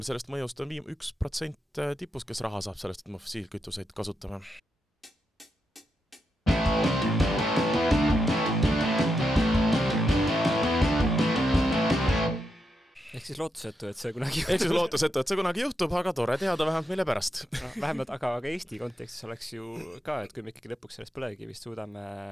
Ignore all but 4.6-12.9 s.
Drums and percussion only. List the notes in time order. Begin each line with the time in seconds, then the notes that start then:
5.03 closed hi-hat
5.40 closed hi-hat
5.76 closed hi-hat
6.12 closed hi-hat
6.48 kick, snare, ride
6.66 kick, ride
6.84 snare, ride
7.02 ride
7.20 kick, snare, ride
7.39 ride
7.56 snare, ride
7.73 ride
7.91 kick, snare, ride
8.10 kick, ride
8.27 snare, ride
8.46 ride
8.63 kick, snare, ride
8.81 ride
8.98 snare, ride
9.17 ride
9.36 kick, snare, ride
9.54 kick, ride
9.72 snare, ride
9.90 ride
10.09 kick, snare, ride
10.27 ride
10.45 snare, ride
10.63 ride
10.82 kick, snare, ride
11.00 kick, ride
11.18 snare, ride
11.36 ride
11.54 kick, snare, ride
11.72 ride
11.90 snare, ride
12.08 kick, crash